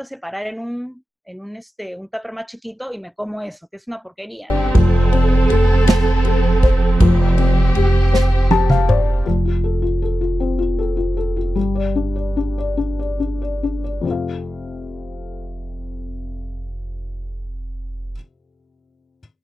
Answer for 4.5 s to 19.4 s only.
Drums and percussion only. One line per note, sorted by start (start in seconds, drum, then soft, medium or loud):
4.75 kick loud
4.75 ride medium
5.13 ride soft
5.50 ride medium
5.87 snare loud
5.87 ride medium
6.25 ride medium
6.63 kick medium
6.63 ride soft
7.00 kick loud
7.00 ride medium
7.38 ride medium
7.75 ride soft
8.14 snare medium
8.51 high tom medium
8.70 mid tom medium
8.89 mid tom loud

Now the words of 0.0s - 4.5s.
de separar en un en un, este, un tupper más chiquito y me como eso, que es una porquería,